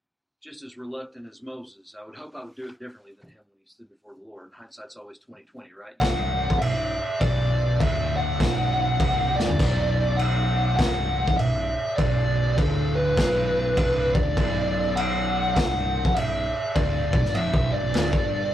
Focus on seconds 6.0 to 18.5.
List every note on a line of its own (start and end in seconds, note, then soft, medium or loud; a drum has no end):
6.00 6.47 C1 medium
6.00 6.50 C2 loud
6.00 6.58 F#5 loud
6.00 kick loud
6.00 snare loud
6.00 crash medium
6.50 6.61 F1 loud
6.50 6.61 F2 loud
6.50 kick medium
6.59 6.97 B0 medium
6.59 6.92 B1 medium
6.59 7.22 E5 loud
6.59 crash medium
7.20 7.77 B0 medium
7.20 7.80 B1 loud
7.20 7.82 D5 loud
7.20 kick loud
7.20 crash medium
7.80 8.36 D1 medium
7.80 8.39 D2 medium
7.80 8.15 E5 medium
7.80 kick loud
7.80 crash medium
8.17 9.41 F#5 loud
8.39 8.96 B0 medium
8.39 8.99 B1 loud
8.39 kick loud
8.39 snare loud
8.39 crash medium
8.99 9.35 C1 medium
8.99 9.36 C2 loud
8.99 kick loud
8.99 crash medium
9.36 9.58 D1 medium
9.36 9.59 D2 medium
9.36 10.15 D5 medium
9.36 snare medium
9.49 floor tom medium
9.59 10.75 B0 medium
9.59 10.78 B1 loud
9.59 kick loud
9.59 splash medium
9.59 crash medium
10.17 10.75 F#5 medium
10.17 crash medium
10.77 11.24 C1 loud
10.77 11.27 C2 loud
10.77 11.37 F#5 medium
10.77 kick loud
10.77 snare loud
10.77 crash medium
11.28 11.38 F1 loud
11.28 11.38 F2 loud
11.28 kick loud
11.37 11.74 B0 medium
11.37 11.69 B1 medium
11.37 11.94 E5 loud
11.37 crash medium
11.96 12.54 B0 medium
11.96 12.58 B1 loud
11.96 12.59 D5 medium
11.96 kick loud
11.96 crash medium
12.57 13.14 D1 loud
12.57 13.17 D2 medium
12.57 12.97 A4 medium
12.57 kick loud
12.57 crash medium
12.95 14.15 B4 loud
13.17 13.73 B0 medium
13.17 13.77 B1 loud
13.17 kick loud
13.17 snare loud
13.17 crash medium
13.77 14.12 C1 medium
13.77 14.15 C2 loud
13.77 kick loud
13.77 crash medium
14.15 14.36 D1 loud
14.15 14.37 D2 medium
14.15 14.93 D5 medium
14.15 kick loud
14.37 15.52 B0 loud
14.37 15.56 B1 loud
14.37 kick loud
14.37 crash medium
14.96 15.52 F#5 medium
14.96 crash medium
15.55 16.02 C1 medium
15.55 16.05 C2 medium
15.55 16.15 F#5 loud
15.55 kick loud
15.55 snare loud
15.55 crash medium
16.05 16.15 F1 loud
16.05 16.16 F2 medium
16.05 kick medium
16.15 16.51 B0 medium
16.15 16.47 B1 medium
16.15 16.77 E5 medium
16.15 crash medium
16.75 17.11 D1 medium
16.75 17.12 D2 loud
16.75 17.37 D5 medium
16.75 kick loud
16.75 crash medium
17.13 17.23 B0 loud
17.13 17.24 B1 loud
17.13 kick loud
17.24 17.34 G1 medium
17.24 17.35 G2 medium
17.24 snare soft
17.34 17.53 F1 medium
17.34 17.53 F2 medium
17.34 17.73 E5 medium
17.34 crash medium
17.54 17.71 B0 medium
17.54 17.71 B1 medium
17.54 kick loud
17.72 17.82 G1 medium
17.72 17.83 G2 loud
17.72 18.53 D5 medium
17.83 17.93 B0 medium
17.83 17.94 B1 loud
17.94 18.12 D1 medium
17.94 18.12 D2 medium
17.94 snare loud
17.94 crash medium
18.13 18.51 G1 medium
18.13 18.53 G2 medium
18.13 kick loud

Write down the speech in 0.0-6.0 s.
just as reluctant as Moses. I would hope I would do it differently than him when he stood before the Lord. And hindsight's always twenty twenty, right?